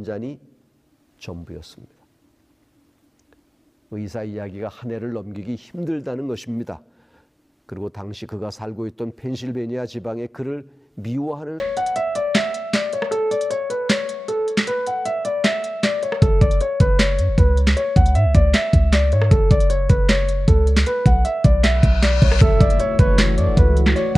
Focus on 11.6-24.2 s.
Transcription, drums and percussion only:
11.77 closed hi-hat
11.86 closed hi-hat
11.96 closed hi-hat
12.15 closed hi-hat
12.35 snare, clap, closed hi-hat
12.54 closed hi-hat
12.73 snare, clap, closed hi-hat
12.93 closed hi-hat
13.02 cross-stick
13.12 closed hi-hat
13.32 closed hi-hat
13.41 closed hi-hat
13.51 closed hi-hat
13.70 closed hi-hat
13.90 snare, clap, closed hi-hat
14.09 closed hi-hat
14.28 closed hi-hat
14.48 closed hi-hat
14.57 snare, clap
14.67 closed hi-hat
14.86 closed hi-hat
15.06 closed hi-hat
15.25 closed hi-hat
15.44 snare, clap, closed hi-hat
15.64 closed hi-hat
15.83 snare, clap, closed hi-hat
16.02 closed hi-hat
16.12 cross-stick
16.22 kick, closed hi-hat
16.41 kick, closed hi-hat
16.51 closed hi-hat
16.60 closed hi-hat
16.80 kick, closed hi-hat
16.99 snare, clap, closed hi-hat
17.19 closed hi-hat
17.38 kick, closed hi-hat
17.57 closed hi-hat
17.67 snare, clap
17.77 closed hi-hat
17.96 kick, closed hi-hat
18.06 closed hi-hat
18.15 closed hi-hat
18.35 kick, closed hi-hat
18.54 snare, clap, closed hi-hat
18.73 kick, closed hi-hat
18.93 snare, clap, closed hi-hat
19.12 closed hi-hat
19.22 cross-stick
19.31 kick, closed hi-hat
19.51 kick, closed hi-hat
19.60 closed hi-hat
19.70 closed hi-hat
19.89 kick, closed hi-hat
20.09 snare, clap, closed hi-hat
20.28 closed hi-hat
20.48 kick, closed hi-hat
20.67 closed hi-hat
20.77 snare, clap
20.86 closed hi-hat
21.06 kick, closed hi-hat
21.25 closed hi-hat
21.44 kick, closed hi-hat
21.64 snare, clap, closed hi-hat
21.83 kick, closed hi-hat
22.03 snare, clap, closed hi-hat
22.22 kick, closed hi-hat
22.32 cross-stick
22.41 kick, closed hi-hat
22.61 kick, closed hi-hat
22.70 closed hi-hat
22.80 closed hi-hat
22.99 kick, closed hi-hat
23.19 snare, clap, closed hi-hat
23.38 closed hi-hat
23.57 kick, closed hi-hat
23.77 closed hi-hat
23.86 snare, clap
23.96 closed hi-hat

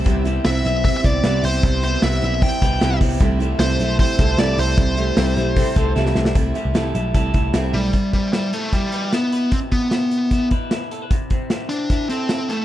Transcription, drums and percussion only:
0.06 kick, hi-hat pedal, open hi-hat
0.25 snare, hi-hat pedal, open hi-hat
0.45 snare, hi-hat pedal, open hi-hat
0.65 hi-hat pedal, open hi-hat
0.85 kick, hi-hat pedal, open hi-hat
1.04 kick, hi-hat pedal, open hi-hat
1.24 snare, hi-hat pedal, open hi-hat
1.44 hi-hat pedal, open hi-hat
1.63 kick, hi-hat pedal, open hi-hat
1.83 snare, hi-hat pedal, open hi-hat
2.02 snare, hi-hat pedal, open hi-hat
2.22 hi-hat pedal, open hi-hat
2.42 kick, hi-hat pedal, open hi-hat
2.62 kick, hi-hat pedal, open hi-hat
2.81 snare, hi-hat pedal, open hi-hat
3.01 kick, hi-hat pedal, open hi-hat
3.20 kick, hi-hat pedal, open hi-hat
3.40 hi-hat pedal, open hi-hat
3.60 snare, hi-hat pedal, open hi-hat
3.80 hi-hat pedal, open hi-hat
3.99 kick, hi-hat pedal, open hi-hat
4.18 kick, hi-hat pedal, open hi-hat
4.38 snare, hi-hat pedal, open hi-hat
4.58 hi-hat pedal, open hi-hat
4.78 kick, hi-hat pedal, open hi-hat
4.97 hi-hat pedal, open hi-hat
5.17 snare, hi-hat pedal, open hi-hat
5.37 hi-hat pedal, open hi-hat
5.57 kick, hi-hat pedal, open hi-hat
5.76 kick, hi-hat pedal, open hi-hat
5.96 snare
6.06 snare
6.15 snare
6.25 snare
6.35 kick, closed hi-hat
6.55 closed hi-hat
6.75 snare, closed hi-hat
6.95 closed hi-hat
7.15 kick, closed hi-hat
7.34 kick, closed hi-hat
7.54 snare, closed hi-hat
7.74 open hi-hat
7.93 kick, closed hi-hat
8.13 kick, snare, closed hi-hat
8.33 snare, closed hi-hat
8.53 closed hi-hat
8.73 kick, closed hi-hat
8.92 closed hi-hat
9.13 snare, closed hi-hat
9.32 closed hi-hat
9.52 kick, closed hi-hat
9.72 kick, snare, closed hi-hat
9.91 snare, closed hi-hat
10.11 closed hi-hat
10.31 kick, closed hi-hat
10.51 kick, closed hi-hat
10.71 snare, closed hi-hat
10.91 closed hi-hat
11.11 kick, closed hi-hat
11.30 kick, closed hi-hat
11.50 snare, closed hi-hat
11.70 closed hi-hat
11.90 kick, closed hi-hat
12.10 closed hi-hat
12.29 snare, closed hi-hat
12.50 closed hi-hat

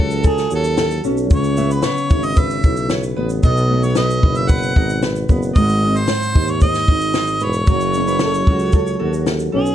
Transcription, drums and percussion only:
0.11 shaker
0.24 kick, shaker
0.38 snare, shaker
0.51 shaker
0.64 shaker
0.77 snare, shaker
0.91 shaker
1.04 shaker
1.17 shaker
1.30 kick, shaker
1.44 shaker
1.57 shaker
1.71 shaker
1.83 snare, shaker
1.97 shaker
2.10 kick, shaker
2.23 shaker
2.36 kick, shaker
2.50 shaker
2.63 kick, shaker
2.77 shaker
2.90 snare, shaker
3.03 shaker
3.29 shaker
3.43 kick, shaker
3.57 shaker
3.83 shaker
3.96 snare, shaker
4.10 shaker
4.23 kick
4.35 shaker
4.49 kick, shaker
4.63 shaker
4.76 kick
4.89 shaker
5.03 snare, shaker
5.16 shaker
5.29 kick, shaker
5.42 shaker
5.56 kick, shaker
5.69 shaker
5.96 shaker
6.08 snare, shaker
6.22 shaker
6.36 kick
6.48 shaker
6.61 kick, shaker
6.74 snare, shaker
6.88 kick
7.01 shaker
7.14 snare, shaker
7.27 shaker
7.40 shaker
7.53 shaker
7.67 kick, shaker
7.80 shaker
7.94 shaker
8.08 shaker
8.19 snare, shaker
8.34 shaker
8.47 kick
8.59 shaker
8.72 kick, shaker
8.87 shaker
9.13 shaker
9.27 snare, shaker
9.39 shaker
9.66 shaker

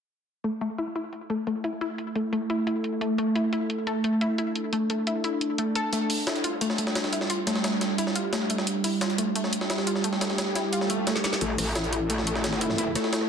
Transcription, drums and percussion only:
0.44 closed hi-hat
0.61 closed hi-hat
0.78 closed hi-hat
0.95 closed hi-hat
1.13 closed hi-hat
1.30 closed hi-hat
1.47 closed hi-hat
1.64 closed hi-hat
1.81 closed hi-hat
1.98 closed hi-hat
2.16 closed hi-hat
2.33 closed hi-hat
2.50 closed hi-hat
2.67 closed hi-hat
2.84 closed hi-hat
3.01 closed hi-hat
3.18 closed hi-hat
3.36 closed hi-hat
3.53 closed hi-hat
3.70 closed hi-hat
3.87 closed hi-hat
4.04 closed hi-hat
4.21 closed hi-hat
4.38 closed hi-hat
4.56 closed hi-hat
4.73 closed hi-hat
4.90 closed hi-hat
5.07 closed hi-hat
5.24 closed hi-hat
5.41 closed hi-hat
5.58 closed hi-hat
5.75 closed hi-hat
5.93 closed hi-hat
6.10 closed hi-hat, open hi-hat
6.27 snare, closed hi-hat
6.36 closed hi-hat
6.44 closed hi-hat
6.61 closed hi-hat
6.70 snare
6.78 closed hi-hat
6.87 snare
6.95 snare, closed hi-hat
7.04 snare
7.13 closed hi-hat
7.21 snare
7.30 closed hi-hat
7.47 snare, closed hi-hat
7.56 snare
7.64 snare, closed hi-hat
7.81 snare, closed hi-hat
7.98 closed hi-hat
8.07 snare
8.15 closed hi-hat
8.33 snare, closed hi-hat
8.50 closed hi-hat
8.58 snare
8.67 closed hi-hat
8.84 closed hi-hat, open hi-hat
9.01 snare, closed hi-hat
9.10 closed hi-hat
9.18 closed hi-hat
9.36 closed hi-hat
9.44 snare
9.53 closed hi-hat
9.61 snare
9.70 snare, closed hi-hat
9.78 snare
9.87 closed hi-hat
9.96 snare
10.04 closed hi-hat
10.13 snare
10.21 snare, closed hi-hat
10.30 snare
10.38 snare, closed hi-hat
10.55 snare, closed hi-hat
10.73 closed hi-hat
10.81 snare
10.90 closed hi-hat
11.07 snare, closed hi-hat
11.16 snare
11.24 snare, closed hi-hat
11.33 snare
11.41 closed hi-hat
11.58 cross-stick, closed hi-hat, open hi-hat
11.76 snare, closed hi-hat
11.84 closed hi-hat
11.93 closed hi-hat
12.10 closed hi-hat
12.18 snare
12.27 closed hi-hat
12.36 snare
12.44 snare, closed hi-hat
12.53 snare
12.61 closed hi-hat
12.70 snare
12.78 closed hi-hat
12.95 cross-stick, snare, closed hi-hat
13.04 snare
13.13 snare, closed hi-hat
13.21 cross-stick

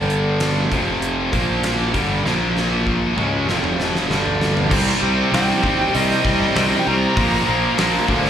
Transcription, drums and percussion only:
0.10 closed hi-hat
0.40 snare, closed hi-hat
0.72 kick, closed hi-hat
1.02 closed hi-hat
1.33 kick, closed hi-hat
1.63 snare, closed hi-hat
1.94 kick, snare, closed hi-hat
2.26 snare
2.57 snare
2.87 kick
3.18 mid tom
3.49 snare
3.64 mid tom
3.80 snare
3.95 snare
4.11 snare
4.26 floor tom
4.41 snare
4.57 floor tom
4.71 kick, crash
5.34 snare, open hi-hat
5.63 kick
5.95 open hi-hat
6.11 snare
6.25 kick
6.56 snare, open hi-hat
7.17 kick, open hi-hat
7.78 snare, open hi-hat
8.08 kick
8.24 snare

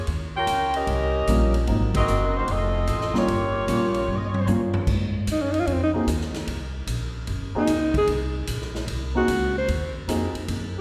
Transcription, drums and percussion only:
0.07 ride
0.47 hi-hat pedal, ride
0.74 ride
0.87 ride
1.27 hi-hat pedal, ride
1.54 ride
1.67 ride
1.94 kick, ride
2.08 hi-hat pedal
2.48 ride
2.87 hi-hat pedal, ride
3.01 snare
3.15 snare
3.28 ride
3.68 hi-hat pedal, ride
3.94 ride
4.08 high tom
4.34 high tom
4.47 floor tom, hi-hat pedal
4.74 floor tom
4.87 kick, crash
5.27 hi-hat pedal, ride
5.54 ride
5.67 ride
6.08 hi-hat pedal, ride
6.21 snare
6.34 snare, ride
6.47 ride
6.87 hi-hat pedal, ride
7.27 ride
7.67 hi-hat pedal, ride
7.94 kick, ride
8.07 ride
8.47 hi-hat pedal, ride
8.61 snare
8.75 snare
8.88 ride
9.28 hi-hat pedal, ride
9.68 ride
10.09 hi-hat pedal, ride
10.35 ride
10.48 ride

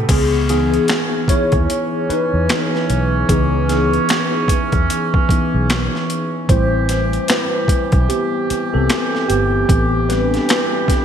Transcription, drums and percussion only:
0.09 kick, closed hi-hat, crash
0.49 snare, closed hi-hat
0.74 closed hi-hat
0.88 finger snap, snare, closed hi-hat
1.28 kick, closed hi-hat
1.52 kick, closed hi-hat
1.70 closed hi-hat
2.10 closed hi-hat
2.49 finger snap, snare, closed hi-hat
2.75 snare
2.90 closed hi-hat
3.29 kick, closed hi-hat
3.69 snare, closed hi-hat
3.93 closed hi-hat
4.09 finger snap, snare, closed hi-hat
4.48 kick, closed hi-hat
4.72 kick, closed hi-hat
4.90 closed hi-hat
5.14 kick
5.29 kick, closed hi-hat
5.70 finger snap, snare, closed hi-hat
5.95 snare
6.10 closed hi-hat
6.49 kick, closed hi-hat
6.89 snare, closed hi-hat
7.13 closed hi-hat
7.28 finger snap, snare, closed hi-hat
7.68 kick, closed hi-hat
7.92 kick, closed hi-hat
8.10 closed hi-hat
8.50 closed hi-hat
8.89 finger snap, snare, closed hi-hat
9.15 snare
9.30 closed hi-hat
9.69 kick, closed hi-hat
10.10 snare, closed hi-hat
10.34 snare, closed hi-hat
10.49 finger snap, snare, closed hi-hat
10.88 kick, snare, closed hi-hat

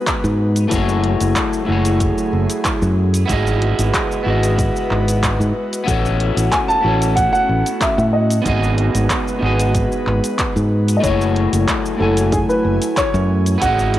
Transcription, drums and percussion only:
0.07 kick, clap, closed hi-hat, shaker
0.24 shaker
0.56 closed hi-hat, shaker
0.71 kick, closed hi-hat, shaker
0.89 shaker
1.04 closed hi-hat
1.20 closed hi-hat, shaker
1.36 kick, clap, closed hi-hat, shaker
1.53 shaker
1.85 closed hi-hat, shaker
2.00 kick, closed hi-hat, shaker
2.18 shaker
2.50 closed hi-hat, shaker
2.65 kick, clap, closed hi-hat, shaker
2.82 shaker
3.14 closed hi-hat, shaker
3.29 kick, closed hi-hat, shaker
3.47 shaker
3.62 closed hi-hat
3.79 closed hi-hat, shaker
3.94 kick, clap, closed hi-hat, shaker
4.12 shaker
4.43 closed hi-hat, shaker
4.58 kick, closed hi-hat, shaker
4.76 shaker
4.91 clap
5.08 closed hi-hat, shaker
5.23 kick, clap, closed hi-hat, shaker
5.41 shaker
5.73 closed hi-hat, shaker
5.88 kick, closed hi-hat, shaker
6.06 shaker
6.20 closed hi-hat
6.37 closed hi-hat, shaker
6.52 kick, clap, closed hi-hat, shaker
6.70 shaker
7.02 closed hi-hat, shaker
7.17 kick, closed hi-hat, shaker
7.35 shaker
7.66 closed hi-hat, shaker
7.81 kick, clap, closed hi-hat, shaker
7.99 shaker
8.30 closed hi-hat, shaker
8.46 kick, closed hi-hat, shaker
8.63 shaker
8.78 closed hi-hat
8.95 closed hi-hat, shaker
9.10 kick, clap, closed hi-hat, shaker
9.28 shaker
9.60 closed hi-hat, shaker
9.74 kick, closed hi-hat, shaker
9.92 shaker
10.07 clap
10.24 closed hi-hat, shaker
10.39 kick, clap, closed hi-hat, shaker
10.57 shaker
10.88 closed hi-hat, shaker
11.03 kick, closed hi-hat, shaker
11.21 shaker
11.36 closed hi-hat
11.53 closed hi-hat, shaker
11.68 kick, clap, closed hi-hat, shaker
11.86 shaker
12.17 closed hi-hat, shaker
12.32 kick, closed hi-hat, shaker
12.50 shaker
12.82 closed hi-hat, shaker
12.97 kick, clap, closed hi-hat, shaker
13.15 shaker
13.46 closed hi-hat, shaker
13.62 kick, closed hi-hat, shaker
13.79 shaker
13.94 closed hi-hat

